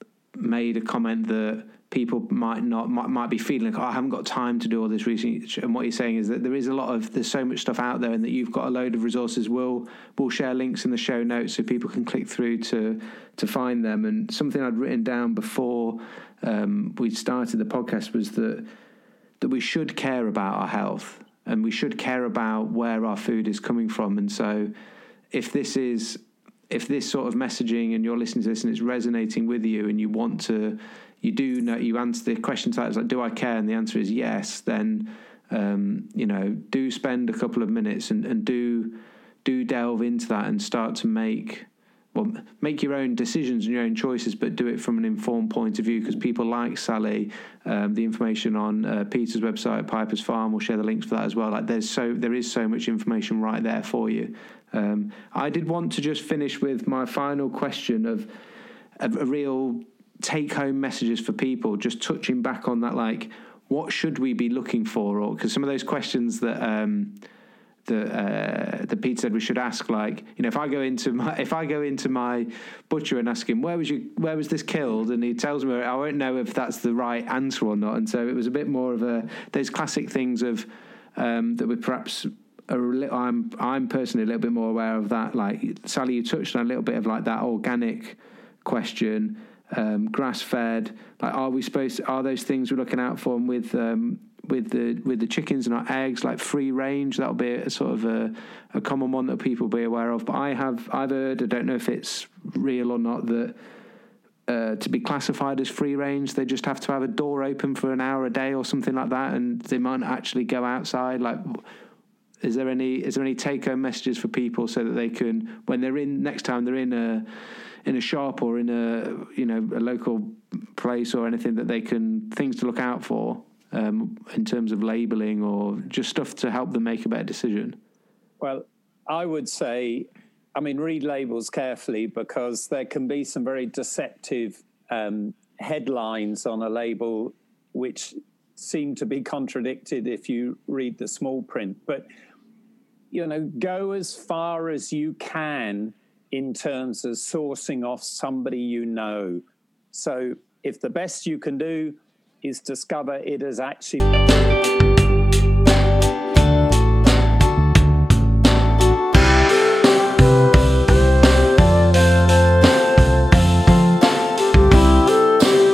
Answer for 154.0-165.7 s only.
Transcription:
Already playing: fingered electric bass G1, steel-string acoustic guitar G3 B3 D4 G4, clean electric guitar G4
154.13 clean electric guitar D5
154.27 steel-string acoustic guitar G3 B3 D4 G4, clean electric guitar A4, snare, closed hi-hat
154.50 clean electric guitar G4
154.62 steel-string acoustic guitar G3 B3 D4 G4, closed hi-hat
154.66 clean electric guitar G4
154.80 fingered electric bass G1, kick
154.97 fingered electric bass G1, kick, closed hi-hat
155.32 closed hi-hat
155.65 steel-string acoustic guitar G3 B3 D4 G4, snare, closed hi-hat
156.00 steel-string acoustic guitar G3 B3 D4 G4, closed hi-hat
156.35 fingered electric bass D2, steel-string acoustic guitar D3 A3 D4 F#4 A4, kick, closed hi-hat
156.69 fingered electric bass A1, steel-string acoustic guitar D4 F#4 A4, closed hi-hat
157.04 steel-string acoustic guitar A3 D4 F#4 A4, snare, closed hi-hat
157.40 steel-string acoustic guitar D4 F#4 A4, kick, closed hi-hat
157.57 fingered electric bass D2
157.75 fingered electric bass D2, kick, closed hi-hat
158.10 fingered electric bass A1, kick, closed hi-hat
158.44 steel-string acoustic guitar A3 D4 F#4 A4, snare, closed hi-hat
158.78 steel-string acoustic guitar D4 F#4 A4, alto flute F#4, closed hi-hat
158.98 alto flute F#4
159.13 fingered electric bass C2, steel-string acoustic guitar C3 G3 C4 E4 G4, tonewheel organ G3 C4 E4 G4, alto flute E4, kick, crash
159.49 steel-string acoustic guitar C4 E4 G4, alto flute A4, open hi-hat
159.83 steel-string acoustic guitar C3 G3 C4 E4 G4, alto flute G4, snare, open hi-hat
160.18 fingered electric bass C3, alto flute B4, kick, open hi-hat
160.53 fingered electric bass C2, steel-string acoustic guitar G3 C4 E4 G4, kick, open hi-hat
160.87 fingered electric bass C2, steel-string acoustic guitar E4 G4, alto flute C5, kick, open hi-hat
160.92 steel-string acoustic guitar C4
161.23 steel-string acoustic guitar C3 G3 C4 E4 G4, snare, open hi-hat
161.58 fingered electric bass F2, tonewheel organ A3 C4 F4 A4, steel-string acoustic guitar C4 F4 A4, alto flute D5, kick, open hi-hat
161.93 steel-string acoustic guitar F3 C4 F4 A4, alto flute C5, open hi-hat
162.27 steel-string acoustic guitar C4 F4 A4, alto flute C5, open hi-hat
162.61 steel-string acoustic guitar F3 C4 F4 A4, snare, open hi-hat
162.97 fingered electric bass C2, kick, open hi-hat
163.31 fingered electric bass F2, steel-string acoustic guitar F3 C4 F4 A4, kick, open hi-hat
163.66 fingered electric bass F3, steel-string acoustic guitar C4 F4 A4, kick, open hi-hat
164.01 steel-string acoustic guitar F3 C4 F4 A4, snare, open hi-hat
164.35 steel-string acoustic guitar C4 F4 A4, alto flute G4, open hi-hat
164.54 fingered electric bass C2, alto flute G4, kick
164.71 fingered electric bass C2, steel-string acoustic guitar C3 G3 C4 E4 G4, tonewheel organ G3 C4 E4 G4, alto flute E4, kick, open hi-hat
165.06 steel-string acoustic guitar C4 E4 G4, alto flute A4, open hi-hat
165.39 steel-string acoustic guitar C3 G3 C4 E4 G4, snare, open hi-hat, tambourine
165.44 alto flute G4

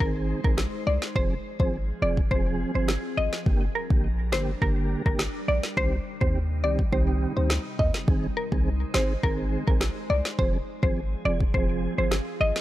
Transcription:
Already playing: ambient pad G#3 D#4 C5
0.00 808-style bass G#1, tonewheel organ D#3 C4 G#4, synth pluck A#4, kick
0.44 808-style bass A#1, tonewheel organ D#3 C4 G#4, synth pluck A#4, kick
0.58 cross-stick, snare
0.87 808-style bass C2, synth pluck D5
1.02 snare
1.15 808-style bass F1, tonewheel organ F3 C4 G#4, ambient pad F3 C4 G#4, synth pluck C5, kick
1.60 808-style bass G#1, tonewheel organ F3 C4 G#4, synth pluck C5, kick
2.02 808-style bass F1, tonewheel organ F3 C4 G#4, synth pluck D5
2.17 kick
2.31 808-style bass F1, tonewheel organ F3 C4 G#4, synth pluck C5, kick
2.75 808-style bass G1, tonewheel organ F3 C4 G#4, synth pluck C5
2.88 cross-stick, snare
3.17 808-style bass G#1, synth pluck D#5
3.33 snare
3.46 808-style bass G1, tonewheel organ D3 A#3 G4, ambient pad G3 D4 A#4, kick
3.75 synth pluck A#4
3.90 808-style bass A#1, tonewheel organ D3 A#3 G4, kick
4.32 808-style bass G1, tonewheel organ D3 A#3 G4, synth pluck C5, cross-stick, snare
4.61 808-style bass G1, tonewheel organ D3 A#3 G4, synth pluck A#4, kick
5.06 808-style bass G#1, tonewheel organ D3 A#3 G4, synth pluck A#4, kick
5.19 cross-stick, snare
5.48 808-style bass A#1, synth pluck D5
5.63 snare
5.77 808-style bass C2, ambient pad C3 G3 D#4, tonewheel organ D#3 C4 G4, synth pluck C5, kick
6.21 808-style bass D#2, tonewheel organ D#3 C4 G4, synth pluck C5, kick
6.63 808-style bass C2, tonewheel organ D#3 C4 G4, synth pluck D5
6.79 kick
6.92 808-style bass C2, tonewheel organ D#3 C4 G4, synth pluck C5, kick
7.36 808-style bass D2, tonewheel organ D#3 C4 G4, synth pluck C5
7.50 cross-stick, snare
7.79 808-style bass D#2, synth pluck D#5, kick
7.94 snare
8.08 808-style bass G#1, tonewheel organ D#3 C4 G#4, ambient pad G#3 D#4 C5, kick
8.37 synth pluck A#4
8.52 808-style bass C2, tonewheel organ D#3 C4 G#4, kick
8.94 808-style bass G#1, tonewheel organ D#3 C4 G#4, synth pluck C5, cross-stick, snare
9.23 808-style bass G#1, tonewheel organ D#3 C4 G#4, synth pluck A#4, kick
9.67 808-style bass A#1, tonewheel organ D#3 C4 G#4, synth pluck A#4, kick
9.81 cross-stick, snare
10.10 808-style bass C2, synth pluck D5
10.25 snare
10.39 808-style bass F1, tonewheel organ F3 C4 G#4, ambient pad F3 C4 G#4, synth pluck C5, kick
10.83 808-style bass G#1, tonewheel organ F3 C4 G#4, synth pluck C5, kick
11.25 808-style bass F1, tonewheel organ F3 C4 G#4, synth pluck D5
11.40 kick
11.54 808-style bass F1, tonewheel organ F3 C4 G#4, synth pluck C5, kick
11.98 808-style bass G1, tonewheel organ F3 C4 G#4, synth pluck C5
12.11 cross-stick, snare
12.40 808-style bass G#1, synth pluck D#5
12.56 snare

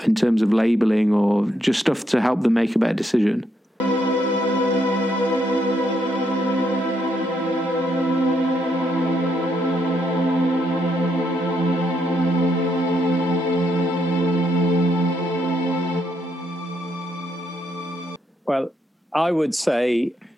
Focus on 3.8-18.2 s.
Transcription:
Already playing: string section G3 C4 E4 B4
7.32 string section F3
8.60 string section A4
16.02 violin section D6
16.57 string section D4

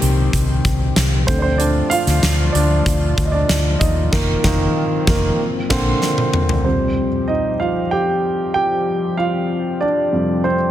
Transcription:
Already playing: analog synth pad A#2 D#3 C4 G4, grand piano D#3 A#3 D4 G4 G5
0.02 fingered electric bass C2, closed hi-hat
0.33 fingered electric bass C2, kick, closed hi-hat
0.65 fingered electric bass C2, kick, closed hi-hat
0.96 fingered electric bass C2, snare, closed hi-hat
1.27 fingered electric bass D2, grand piano D3 A3 C4 C5, analog synth pad F3 A3 F4, kick, closed hi-hat
1.38 grand piano C5 D5
1.45 grand piano C4
1.58 grand piano D4 D5, closed hi-hat
1.90 grand piano F4 F5, closed hi-hat
2.07 fingered electric bass D2, snare, closed hi-hat
2.23 fingered electric bass D2, snare, closed hi-hat
2.52 fingered electric bass D2, grand piano D4 D5, closed hi-hat
2.86 fingered electric bass D2, kick, closed hi-hat
3.18 fingered electric bass D2, kick, closed hi-hat
3.25 grand piano D#5
3.32 grand piano D4 D5
3.49 fingered electric bass D2, snare, closed hi-hat
3.79 fingered electric bass D#2, grand piano D#4 D#5, kick, closed hi-hat
4.12 fingered electric bass F1, grand piano D#3 A#3, analog synth pad D#3 A#3 C4, kick, snare, crash
4.44 fingered electric bass F1, grand piano D#3 A#3, kick, snare
5.07 fingered electric bass F1, grand piano D#3 A#3, kick, snare
5.39 analog synth pad D3
5.70 fingered electric bass A#1, grand piano D3 A#3 C4, kick, snare, crash
6.02 snare
6.18 high tom
6.33 mid tom
6.49 floor tom
6.64 grand piano F2 C3 G3 C4 C5, analog synth pad F3 G3 C4 G4
7.28 grand piano D#4 D#5
7.60 grand piano F4 F5
7.91 grand piano G4 G5
8.54 grand piano G4 G5
9.17 grand piano F4 F5
9.81 grand piano D4 D5
10.12 grand piano F2 C3 G3
10.44 grand piano C4 C5

